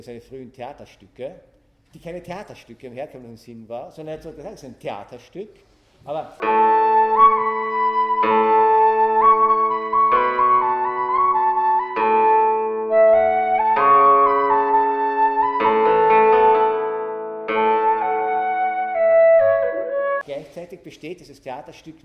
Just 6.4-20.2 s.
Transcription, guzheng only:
6.40 8.21 A2 medium
6.40 7.33 E3 medium
6.40 6.66 B3 soft
6.40 6.89 E4 medium
6.40 7.11 F#4 medium
6.40 7.34 B4 soft
8.23 10.12 A2 medium
10.11 11.98 B2 medium
11.96 13.79 A2 medium
13.76 15.62 C#3 medium
15.60 17.47 A2 medium
15.85 17.75 E3 medium
16.10 18.00 A3 medium
16.32 18.22 B3 soft
16.54 18.45 E4 medium
17.48 20.21 A2 medium

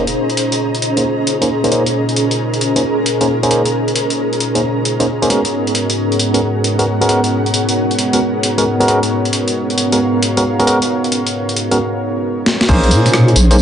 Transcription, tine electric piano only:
0.97 1.02 A#3 medium
0.97 1.02 C#4 medium
0.97 1.02 D#4 medium
0.97 1.02 G#4 medium
0.97 1.02 C5 medium
1.41 1.47 A#3 medium
1.41 1.47 C#4 medium
1.41 1.47 D#4 medium
1.41 1.47 G#4 medium
1.41 1.47 C5 medium
1.64 1.70 A#3 loud
1.64 1.70 C#4 medium
1.64 1.70 D#4 medium
1.64 1.70 G#4 medium
1.64 1.70 C5 loud
1.72 1.82 A#3 medium
1.72 1.82 C#4 medium
1.72 1.82 D#4 medium
1.72 1.82 G#4 medium
1.72 1.82 C5 medium
2.76 2.81 A#3 medium
2.76 2.81 C#4 medium
2.76 2.81 D#4 medium
2.76 2.81 G#4 medium
2.76 2.81 C5 medium
3.21 3.26 A#3 medium
3.21 3.26 C#4 medium
3.21 3.26 D#4 medium
3.21 3.26 G#4 medium
3.21 3.26 C5 medium
3.43 3.49 A#3 medium
3.43 3.49 C#4 medium
3.43 3.49 D#4 medium
3.43 3.49 G#4 medium
3.43 3.49 C5 loud
3.51 3.61 A#3 medium
3.51 3.61 C#4 medium
3.51 3.61 D#4 medium
3.51 3.61 G#4 medium
3.51 3.61 C5 medium
4.55 4.60 A#3 medium
4.55 4.60 C#4 medium
4.55 4.60 D#4 medium
4.55 4.60 G#4 medium
4.55 4.60 C5 medium
5.00 5.05 A#3 medium
5.00 5.05 C#4 medium
5.00 5.05 D#4 medium
5.00 5.05 G#4 medium
5.00 5.05 C5 medium
5.22 5.28 A#3 medium
5.22 5.28 C#4 medium
5.22 5.28 D#4 medium
5.22 5.28 G#4 medium
5.22 5.28 C5 loud
5.30 5.40 G#3 medium
5.30 5.40 B3 medium
5.30 5.40 C#4 medium
5.30 5.40 F#4 medium
5.30 5.40 A#4 medium
6.34 6.39 G#3 medium
6.34 6.39 B3 medium
6.34 6.39 C#4 medium
6.34 6.39 F#4 medium
6.34 6.39 A#4 medium
6.79 6.84 G#3 medium
6.79 6.84 B3 medium
6.79 6.84 C#4 medium
6.79 6.84 F#4 medium
6.79 6.84 A#4 medium
7.01 7.07 G#3 loud
7.01 7.07 B3 medium
7.01 7.07 C#4 medium
7.01 7.07 F#4 medium
7.01 7.07 A#4 loud
7.09 7.19 G#3 medium
7.09 7.19 B3 medium
7.09 7.19 C#4 medium
7.09 7.19 F#4 medium
7.09 7.19 A#4 medium
8.13 8.18 G#3 medium
8.13 8.18 B3 medium
8.13 8.18 C#4 medium
8.13 8.18 F#4 medium
8.13 8.18 A#4 medium
8.58 8.63 G#3 medium
8.58 8.63 B3 medium
8.58 8.63 C#4 medium
8.58 8.63 F#4 medium
8.58 8.63 A#4 medium
8.80 8.86 G#3 medium
8.80 8.86 B3 medium
8.80 8.86 C#4 medium
8.80 8.86 F#4 medium
8.80 8.86 A#4 loud
8.88 8.98 G#3 medium
8.88 8.98 B3 medium
8.88 8.98 C#4 medium
8.88 8.98 F#4 medium
8.88 8.98 A#4 medium
9.92 9.98 G#3 medium
9.92 9.98 B3 medium
9.92 9.98 C#4 medium
9.92 9.98 F#4 medium
9.92 9.98 A#4 medium
10.37 10.42 G#3 medium
10.37 10.42 B3 medium
10.37 10.42 C#4 medium
10.37 10.42 F#4 medium
10.37 10.42 A#4 medium
10.59 10.65 G#3 medium
10.59 10.65 B3 medium
10.59 10.65 C#4 medium
10.59 10.65 F#4 medium
10.59 10.65 A#4 loud
10.67 10.77 G#3 medium
10.67 10.77 B3 medium
10.67 10.77 C#4 medium
10.67 10.77 F#4 medium
10.67 10.77 A#4 medium
11.71 11.77 G#3 medium
11.71 11.77 B3 medium
11.71 11.77 C#4 medium
11.71 11.77 F#4 medium
11.71 11.77 A#4 medium
12.69 13.36 A#3 loud
12.69 13.36 C#4 medium
12.69 13.36 D#4 medium
12.69 13.36 G#4 medium
12.69 13.36 C5 loud
13.51 13.56 A#3 medium
13.51 13.56 C#4 medium
13.51 13.56 D#4 medium
13.51 13.56 G#4 medium
13.51 13.56 C5 medium

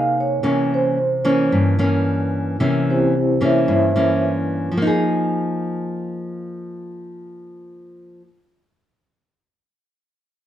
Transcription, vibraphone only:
0.00 0.18 F5 medium
0.20 0.69 C#5 medium
0.74 1.49 C5 medium
2.90 3.39 C4 soft
2.90 3.39 E4 medium
2.90 3.39 G4 medium
2.90 3.39 C5 medium
3.44 3.69 E4 medium
3.44 3.69 C5 medium
3.44 3.69 C#5 medium
3.44 3.69 E5 medium
3.72 4.21 E4 soft
3.72 4.21 C5 soft
3.72 4.21 C#5 soft
3.72 4.21 E5 medium

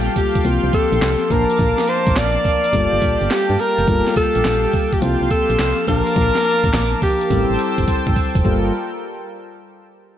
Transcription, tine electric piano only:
0.00 0.42 G3 medium
0.00 0.42 A#3 medium
0.00 0.43 F4 medium
0.00 0.43 A4 medium
0.44 0.53 E3 medium
0.44 1.29 A#3 medium
0.44 1.31 C4 medium
0.44 1.31 G4 medium
0.51 1.28 F3 medium
1.30 2.70 F3 medium
1.30 2.70 A#3 medium
1.30 2.71 D4 medium
1.30 2.71 A5 medium
2.72 3.85 G3 medium
2.72 3.85 A#3 medium
2.72 3.86 F4 medium
2.72 3.86 A4 medium
3.87 4.99 G3 medium
3.87 5.00 A#3 medium
3.87 5.00 F4 medium
3.87 5.00 A4 medium
5.01 5.85 F3 medium
5.01 5.86 A#3 medium
5.01 5.88 C4 medium
5.01 5.88 G4 medium
5.87 7.27 F3 medium
5.87 7.27 A#3 medium
5.87 7.28 D4 medium
5.87 7.28 A5 medium
7.29 8.42 G3 medium
7.29 8.42 C4 medium
7.29 8.43 E4 medium
7.29 8.43 A4 medium
8.45 8.71 G3 medium
8.45 8.71 A#3 medium
8.45 8.71 F4 medium
8.45 8.71 A4 medium

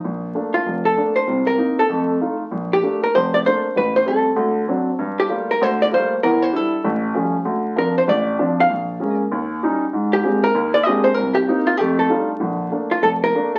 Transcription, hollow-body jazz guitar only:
0.54 0.86 F4 medium
0.85 1.14 A4 medium
1.16 1.48 C5 medium
1.47 1.79 A#4 medium
1.79 2.36 A4 medium
2.73 3.01 G4 medium
3.03 3.14 A#4 medium
3.15 3.32 C5 medium
3.34 3.39 D5 medium
3.46 3.77 C5 medium
3.77 3.94 B4 medium
3.96 4.06 C5 medium
4.08 4.65 A4 medium
5.20 5.51 G4 medium
5.51 5.63 A#4 medium
5.63 5.81 C5 loud
5.82 5.87 D5 loud
5.94 6.23 C5 medium
6.23 6.42 A#4 medium
6.42 6.56 C5 medium
6.56 7.16 A4 medium
7.78 7.97 A#4 medium
7.98 8.03 C5 medium
8.09 8.60 D5 medium
8.60 9.17 F5 medium
10.13 10.44 G4 medium
10.44 10.72 A#4 medium
10.74 10.83 D5 loud
10.83 11.04 D#5 medium
11.04 11.14 C5 medium
11.14 11.35 A#4 medium
11.35 11.66 G4 medium
11.67 11.77 F4 medium
11.77 11.98 G4 medium
11.99 12.27 A4 medium
12.91 13.02 F4 medium
13.03 13.08 A4 medium
13.24 13.51 A#4 loud
13.56 13.59 A4 medium

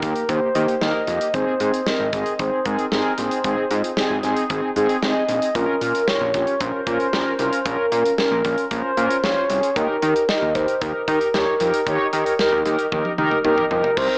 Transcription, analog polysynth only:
0.03 0.23 A#3 medium
0.03 0.23 D#4 medium
0.03 0.23 G4 medium
0.29 0.49 A#3 medium
0.29 0.49 D#4 medium
0.29 0.49 G4 medium
0.55 0.75 A#3 medium
0.55 0.75 D#4 medium
0.55 0.75 G4 loud
0.81 1.02 A#3 loud
0.81 1.02 D#4 medium
0.81 1.02 A#4 loud
1.08 1.28 A#3 medium
1.08 1.28 D#4 medium
1.08 1.28 G4 medium
1.34 1.54 C4 loud
1.34 1.54 D#4 medium
1.34 1.54 G#4 loud
1.60 1.81 C4 medium
1.60 1.81 D#4 medium
1.60 1.81 G#4 medium
1.87 2.07 C4 medium
1.87 2.07 D#4 medium
1.87 2.07 A#4 medium
2.13 2.33 C4 medium
2.13 2.33 D#4 medium
2.13 2.33 G#4 medium
2.39 2.60 C4 medium
2.39 2.60 D#4 medium
2.39 2.60 G#4 medium
2.66 2.86 C4 medium
2.66 2.86 D#4 medium
2.66 2.86 G#4 loud
2.92 3.12 C4 medium
2.92 3.12 D#4 medium
2.92 3.12 G#4 loud
3.18 3.39 C4 medium
3.18 3.39 D#4 medium
3.18 3.39 G#4 medium
3.44 3.65 C4 loud
3.44 3.65 D#4 medium
3.44 3.65 G#4 loud
3.71 3.91 C4 medium
3.71 3.91 D#4 medium
3.71 3.91 F4 medium
3.97 4.17 C4 medium
3.97 4.17 D#4 medium
3.97 4.17 G#4 loud
4.24 4.44 C4 medium
4.24 4.44 D#4 medium
4.24 4.44 G#4 loud
4.50 4.70 C4 medium
4.50 4.70 D#4 medium
4.50 4.70 G#4 loud
4.76 4.96 C4 loud
4.76 4.96 D#4 loud
4.76 4.96 G#4 loud
5.03 5.23 C4 medium
5.03 5.23 D#4 medium
5.03 5.23 G#4 loud
5.29 5.49 C4 medium
5.29 5.49 D#4 medium
5.29 5.49 G#4 medium
5.55 5.75 C#4 medium
5.55 5.75 F4 medium
5.55 5.75 A#4 loud
5.81 6.02 C#4 medium
5.81 6.02 F4 medium
5.81 6.02 A#4 medium
6.08 6.28 C#4 medium
6.08 6.28 F4 medium
6.08 6.28 A#4 medium
6.34 6.54 C#4 medium
6.34 6.54 F4 medium
6.34 6.54 G4 medium
6.61 6.81 C#4 medium
6.61 6.81 F4 medium
6.61 6.81 A#4 medium
6.87 7.07 C#4 medium
6.87 7.07 F4 medium
6.87 7.07 A#4 loud
7.13 7.33 C#4 medium
7.13 7.33 F4 medium
7.13 7.33 A#4 loud
7.39 7.60 C#4 medium
7.39 7.60 F4 medium
7.39 7.60 A#4 loud
7.66 7.86 C#4 loud
7.66 7.86 F4 medium
7.66 7.86 A#4 loud
7.92 8.12 C#4 medium
7.92 8.12 F4 medium
7.92 8.12 A#4 medium
8.18 8.38 C#4 medium
8.18 8.38 F4 medium
8.18 8.38 A#4 medium
8.45 8.65 C#4 medium
8.45 8.65 F4 medium
8.45 8.65 A#4 medium
8.71 8.91 C#4 medium
8.71 8.91 F4 medium
8.71 8.91 A#4 medium
8.97 9.17 C#4 loud
8.97 9.17 F4 medium
8.97 9.17 A#4 loud
9.24 9.44 C#4 medium
9.24 9.44 F4 medium
9.24 9.44 C5 loud
9.50 9.70 C#4 medium
9.50 9.70 F4 medium
9.50 9.70 G#4 medium
9.76 9.96 D#4 loud
9.76 9.96 G4 medium
9.76 9.96 A#4 loud
10.03 10.23 D#4 medium
10.03 10.23 G4 medium
10.03 10.23 A#4 medium
10.29 10.49 D#4 medium
10.29 10.49 G4 medium
10.29 10.49 A#4 medium
10.55 10.75 D#4 medium
10.55 10.75 G4 medium
10.55 10.75 A#4 medium
10.82 11.02 D#4 medium
10.82 11.02 G4 medium
10.82 11.02 A#4 medium
11.08 11.28 D#4 medium
11.08 11.28 G4 medium
11.08 11.28 A#4 loud
11.34 11.54 D#4 medium
11.34 11.54 G4 medium
11.34 11.54 C#5 loud
11.60 11.81 D#4 medium
11.60 11.81 G4 medium
11.60 11.81 A#4 loud
11.87 12.07 D#4 loud
11.87 12.07 G4 loud
11.87 12.07 C#5 loud
12.13 12.33 D#4 medium
12.13 12.33 G4 medium
12.13 12.33 A#4 loud
12.39 12.60 D#4 medium
12.39 12.60 G4 medium
12.39 12.60 A#4 loud
12.66 12.86 D#4 medium
12.66 12.86 G4 medium
12.66 12.86 A#4 loud
12.92 13.12 D#4 medium
12.92 13.12 G4 medium
12.92 13.12 A#4 loud
13.18 13.39 D#4 loud
13.18 13.39 G4 loud
13.18 13.39 A#4 loud
13.45 13.65 D#4 loud
13.45 13.65 G4 loud
13.45 13.65 A#4 loud
13.71 13.91 D#4 medium
13.71 13.91 G4 medium
13.71 13.91 A#4 loud
13.97 14.17 C4 loud
13.97 14.17 D#4 medium
13.97 14.17 A#4 loud

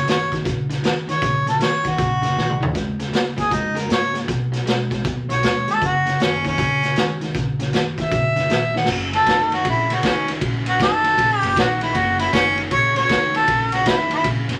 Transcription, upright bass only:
0.07 0.43 F#1 medium
0.45 0.81 A#1 medium
0.83 1.20 C#2 medium
1.22 1.58 A#1 medium
1.60 1.96 F#1 medium
1.99 2.22 A#1 medium
2.22 2.35 F#1 medium
2.36 2.72 A#1 medium
2.75 3.11 C#2 medium
3.13 3.50 C#2 medium
3.51 3.88 F2 medium
3.90 4.26 G#2 medium
4.28 4.64 B1 medium
4.66 5.03 B1 medium
5.05 5.28 D#2 medium
5.29 5.42 B1 medium
5.43 5.79 D#2 medium
5.82 6.18 F#1 medium
6.19 6.56 F#1 medium
6.58 6.94 A#1 medium
6.96 7.32 C#2 medium
7.35 7.71 A#1 medium
7.73 8.09 F#1 medium
8.12 8.35 A#1 medium
8.36 8.49 F#1 medium
8.50 8.86 A#1 medium
8.88 9.24 F#1 medium
9.26 9.63 F#1 medium
9.65 10.01 A#1 medium
10.03 10.39 C#2 medium
10.41 10.77 A#1 medium
10.80 11.16 F#1 medium
11.18 11.41 A#1 medium
11.42 11.55 F#1 medium
11.56 11.92 A#1 medium
11.95 12.31 F#1 loud
12.33 12.69 F#1 medium
12.71 13.07 A#1 medium
13.09 13.46 C#2 medium
13.48 13.84 A#1 medium
13.86 14.22 F#1 medium
14.25 14.48 A#1 medium
14.48 14.60 F#1 medium

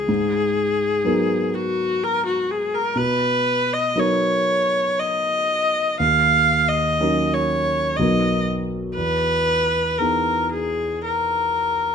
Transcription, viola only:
0.00 1.55 G#4 medium
1.54 2.05 F#4 medium
2.03 2.26 A#4 medium
2.26 2.53 F#4 medium
2.51 2.76 G#4 medium
2.74 2.99 A#4 medium
2.97 3.75 B4 medium
3.73 4.01 D#5 medium
3.99 5.00 C#5 medium
4.99 5.99 D#5 medium
6.00 6.70 F5 medium
6.68 7.35 D#5 medium
7.33 7.98 C#5 medium
7.96 8.45 D#5 medium
8.95 9.99 B4 medium
9.98 10.50 A#4 medium
10.52 11.04 G#4 medium
11.05 11.95 A#4 medium

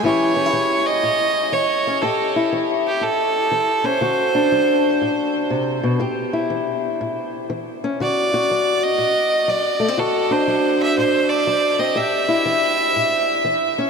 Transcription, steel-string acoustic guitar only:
0.03 0.49 A2 medium
0.03 0.53 E3 medium
0.03 0.35 C#4 medium
0.03 0.36 E4 medium
0.03 2.02 G4 medium
0.36 0.46 C#4 medium
0.46 2.03 E4 medium
0.53 0.99 E3 medium
1.03 1.49 A2 medium
1.52 1.99 E3 medium
1.87 2.01 C#4 medium
2.02 2.49 A2 medium
2.02 4.00 G4 medium
2.36 4.00 E4 medium
2.53 2.99 E3 medium
3.01 3.48 A2 medium
3.51 3.98 E3 medium
3.84 3.99 C#4 medium
4.01 4.48 D3 medium
4.01 6.00 F#4 medium
4.35 5.99 D4 medium
4.52 4.98 F#3 medium
5.02 5.48 A2 medium
5.50 5.83 C3 medium
5.83 6.01 B2 medium
6.00 6.46 A2 medium
6.00 7.97 G4 medium
6.33 7.98 E4 medium
6.50 6.97 E3 medium
7.01 7.47 A2 medium
7.50 7.96 E3 medium
7.84 7.98 C#4 medium
8.00 8.46 D3 medium
8.00 8.33 F#4 medium
8.34 9.97 F#4 medium
8.51 8.96 F#3 medium
8.98 9.45 A2 medium
9.48 9.94 F#3 medium
9.80 9.88 A3 medium
9.88 9.98 C4 medium
9.97 10.44 D3 medium
9.97 11.95 F#4 medium
10.31 11.94 D4 medium
10.48 10.94 F#3 medium
10.98 11.43 A2 medium
11.47 11.93 F#3 medium
11.79 11.94 C4 medium
11.95 12.42 A2 medium
11.95 13.89 G4 medium
12.29 13.89 E4 medium
12.45 12.91 E3 medium
12.96 13.42 A2 medium
13.45 13.89 E3 medium
13.78 13.89 C#4 medium

